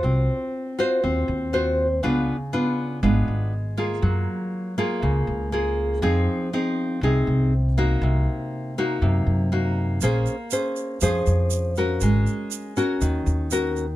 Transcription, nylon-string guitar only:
\new Staff \with { instrumentName = "Nylon-string guitar" } { \time 4/4 \key bes \minor \tempo 4 = 120 << { <f' ges' c''>4. <f' ges' c''>4. <f' ges' c''>8 r8 | <ces' d' f'>8 r8 <ces' d' f'>4 <ces' d' f'>4 r8 <bes f' aes'>8~ | <bes f' aes'>4. <bes f' aes'>4. <bes f' aes'>4 | <c' ees' aes'>4 <c' ees' aes'>4 <c' ees' aes'>4 r8 <bes ees' ges'>8~ |
<bes ees' ges'>4. <bes ees' ges'>4. <bes ees' ges'>4 | <des' aes' c''>8 r8 <des' aes' c''>4 <des' aes' c''>4. <des' ges' bes'>8~ | <des' ges' bes'>4. <des' ges' bes'>4. <des' ges' bes'>8 r8 | } \\ { c'2 c'2 | des2 aes2 | ges2 des2 | f2 c2 |
c2 c2 | bes2 f2 | aes2 ees2 | } >> }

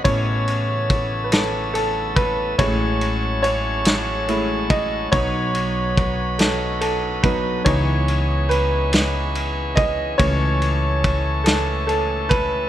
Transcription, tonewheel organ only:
<<
  \new Staff \with { instrumentName = "Tonewheel organ" } { \time 6/8 \key a \lydian \tempo 4. = 47 << { a'2. | a''2. | b'2. | gis'2. |
a'2. | } \\ { e'2.~ | e'2. | dis'2. | cis'2.~ |
cis'2. | } >> }
  \new Staff \with { instrumentName = "Tonewheel organ" } { \time 6/8 \key a \lydian << { b2. | cis'2. | b2.~ | b2. |
a2. | } \\ { cis2. | fis2.~ | fis2. | e2.~ |
e2. | } >> }
>>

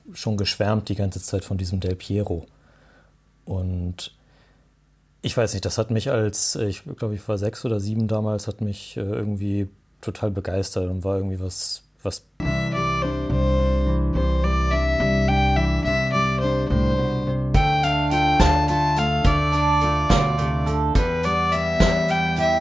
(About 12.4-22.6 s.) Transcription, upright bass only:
\new Staff \with { instrumentName = "Upright bass" } { \clef bass \time 6/8 \key c \major \tempo 4. = 71 c,4. c,4. | c,4. c,4. | c,4. c,4. | d,4. d,4. |
d,4. d,4. | e,4. e,4. | }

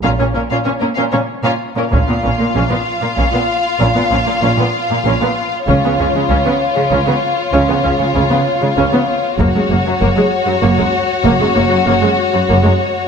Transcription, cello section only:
\new Staff \with { instrumentName = "Cello section" } { \clef bass \time 6/8 \key bes \phrygian \tempo 4. = 64 bes,16 bes,16 bes,16 bes,16 bes,16 bes,16 bes,16 bes,16 r16 bes,16 r16 bes,16 | bes,16 bes,16 bes,16 bes,16 bes,16 bes,16 r16 bes,16 bes,16 bes,16 r8 | bes,16 bes,16 bes,16 bes,16 bes,16 bes,16 r16 bes,16 bes,16 bes,16 r8 | des16 des16 des16 des16 des16 des16 r16 des16 des16 des16 r8 |
des16 des16 des16 des16 des16 des16 r16 des16 des16 des16 r8 | ges,16 ges,16 ges,16 ges,16 ges,16 ges,16 r16 ges,16 ges,16 ges,16 r8 | ges,16 ges,16 ges,16 ges,16 ges,16 ges,16 r16 ges,16 ges,16 ges,16 r8 | }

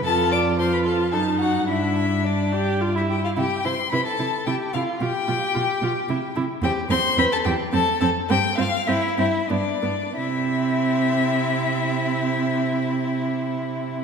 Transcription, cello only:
\new Staff \with { instrumentName = "Cello" } { \clef bass \time 3/4 \key c \major \tempo 4 = 107 f,2 fis,4 | g,2~ g,8 r8 | c8 c8 c8 c8 c8 c8 | b,8 b,8 b,8 b,8 c8 c8 |
e,8 e,8 e,8 e,8 f,8 f,8 | g,8 g,8 g,8 g,8 g,8 g,8 | c2.~ | c2. | }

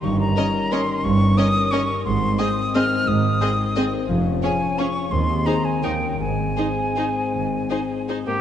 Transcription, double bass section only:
\new Staff \with { instrumentName = "Double bass section" } { \clef bass \time 3/4 \key aes \major \tempo 4 = 172 g,,4 r2 | g,,4 r2 | aes,,4 r2 | aes,,4 r2 |
f,,4 r2 | ees,4 r4 ees,4 | aes,,4 r2 | aes,,4 r2 | }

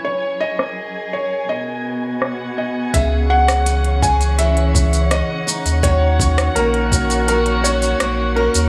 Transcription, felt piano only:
\new Staff \with { instrumentName = "Felt piano" } { \time 4/4 \key cis \dorian \tempo 4 = 83 cis''8 dis''4 cis''8 dis''4. dis''8 | e''8 fis''4 gis''8 e''4 dis''4 | cis''4 ais'4 ais'8 cis''4 ais'8 | }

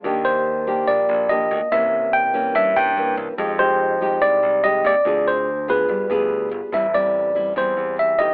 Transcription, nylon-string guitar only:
\new Staff \with { instrumentName = "Nylon-string guitar" } { \time 4/4 \key c \minor \tempo 4 = 144 << { <bes d' g'>4. <bes d' g'>4. <bes d' g'>8 r8 | <e bes des'>4. <e bes des'>4. <e bes des'>4 | <aes ees' g'>8 <aes ees' g'>4 <aes ees' g'>4. <aes ees' g'>8 r8 | <c' f' aes'>4 r8 <b f' aes'>4 <b f' aes'>4. |
\key a \minor <g c' e'>8 <g c' e'>4 <g c' e'>8 <g c' e'>4. <a dis' g'>8 | } \\ { ees2 bes,2 | c2 g,2 | f2 c2 | d2 g2 |
a,2 e2 | } >> }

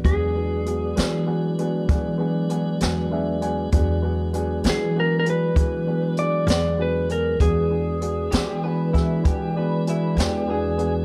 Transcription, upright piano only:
\new Staff \with { instrumentName = "Upright piano" } { \time 12/8 \key e \mixolydian \tempo 4. = 65 <b d' fis' gis'>8 <b d' fis' gis'>8 <b d' fis' gis'>8 <b d' fis' gis'>8 <b d' fis' gis'>8 <b d' fis' gis'>8 <b d' fis' gis'>8 <b d' fis' gis'>8 <b d' fis' gis'>8 <b d' fis' gis'>8 <b d' fis' gis' e''>8 <b d' fis' gis' gis''>8 | <b d' fis' gis'>8 <b d' fis' gis'>8 <b d' fis' gis'>8 <b d' fis' gis'>8 <b d' fis' gis'>8 <b d' fis' gis'>8 <b d' fis' gis'>8 <b d' fis' gis'>8 <b d' fis' gis'>8 <b d' fis' gis'>8 <b d' fis' gis'>8 <b d' fis' gis'>8 | <b d' fis' gis'>8 <b d' fis' gis'>8 <b d' fis' gis'>8 <b d' fis' gis'>8 <b d' fis' gis'>8 <b d' fis' gis'>8 <b d' fis' gis'>8 <b d' fis' gis'>8 <b d' fis' gis'>8 <b d' fis' gis'>8 <b d' fis' gis'>8 <b d' fis' gis'>8 | }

